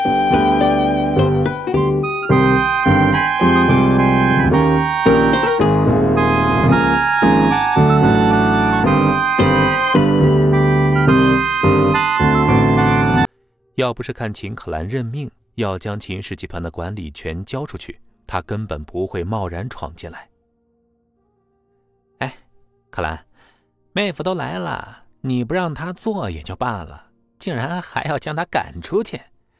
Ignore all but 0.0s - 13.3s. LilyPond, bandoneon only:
\new Staff \with { instrumentName = "Bandoneon" } { \time 4/4 \key c \minor \tempo 4 = 109 << { r2. c'''8 ees'''16. f'''32 | ees'''4 r8 c'''8. ees'''16 d'''16. d'''32 c'''8. b''16 | des'''2 r4 ees'''4 | f'''4 r8 d'''8. e'''16 fis'''8 d'''8. des'''16 |
ees'''2 r4 d'''8. f'''16 | g'''4 r8 fis'''8. e'''16 d'''8 d'''8. a'''16 | } \\ { r1 | <g'' c'''>4. <g'' aes''>4. <g'' aes''>4 | <g'' bes''>2 r4 <aes'' c'''>4 | <aes'' bes''>4. <fis'' a''>4. <fis'' a''>4 |
<g'' c'''>2 r4 <g'' b''>4 | <c''' ees'''>4. <a'' c'''>4. <fis'' a''>4 | } >> }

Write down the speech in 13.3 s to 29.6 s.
要不是看秦可兰任命要将秦氏集团的管理权交出去，他根本不会贸然闯进来。哎，可兰，妹夫都来了，你不让他做也就罢了，竟然还要将他赶出去，